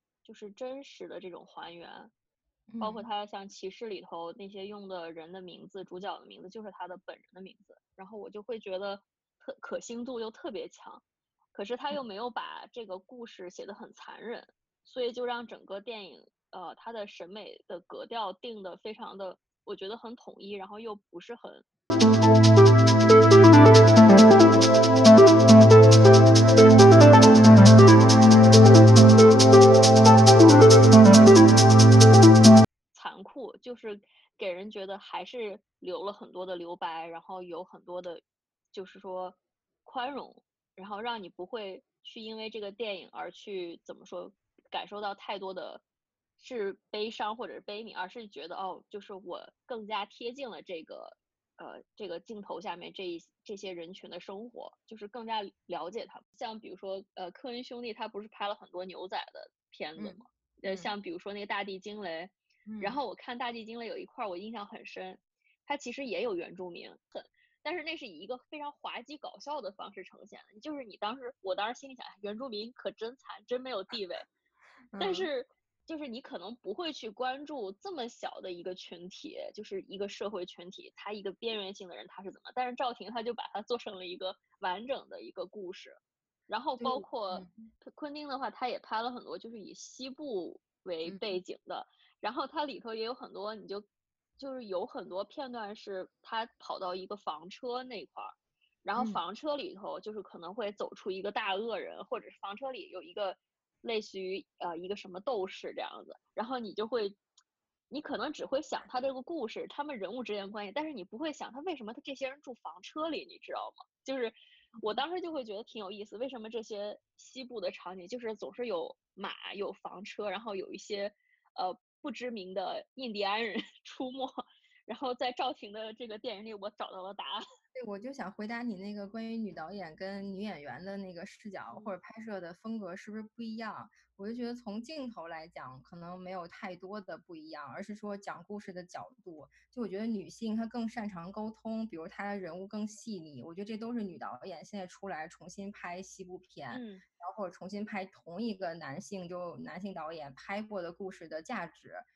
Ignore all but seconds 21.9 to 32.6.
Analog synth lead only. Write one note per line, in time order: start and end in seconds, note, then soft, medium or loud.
22.01 22.13 A3 medium
22.22 22.32 A4 medium
22.57 22.66 G4 medium
23.09 23.19 A4 medium
23.31 23.43 G4 medium
23.44 23.52 E4 medium
23.53 23.65 D4 loud
23.66 23.70 A4 loud
23.75 23.80 A4 medium
23.96 24.06 A3 medium
24.09 24.17 G3 loud
24.18 24.30 A3 medium
24.30 24.39 G4 medium
24.40 24.46 E4 medium
25.05 25.17 A3 medium
25.18 25.26 G4 medium
25.27 25.32 E4 medium
25.49 25.61 A3 medium
25.71 25.80 A4 medium
26.05 26.13 G4 medium
26.58 26.67 A4 medium
26.79 26.91 G4 medium
26.92 27.00 E4 medium
27.01 27.13 D4 medium
27.13 27.17 A4 loud
27.23 27.28 A4 medium
27.44 27.54 A3 medium
27.57 27.65 G3 medium
27.66 27.78 A3 medium
27.79 27.87 G4 medium
27.88 27.93 E4 medium
28.53 28.65 A3 medium
28.65 28.74 G4 medium
28.75 28.80 E4 medium
28.97 29.08 A3 medium
29.18 29.27 A4 medium
29.53 29.61 G4 medium
30.05 30.15 A4 medium
30.27 30.39 G4 medium
30.40 30.48 E4 medium
30.49 30.61 D4 loud
30.61 30.65 A4 loud
30.71 30.76 A4 medium
30.92 31.02 A3 medium
31.05 31.13 G3 medium
31.14 31.26 A3 medium
31.27 31.35 G4 medium
31.36 31.41 E4 medium
32.01 32.13 A3 medium
32.14 32.22 G4 medium
32.23 32.28 E4 medium
32.45 32.56 A3 medium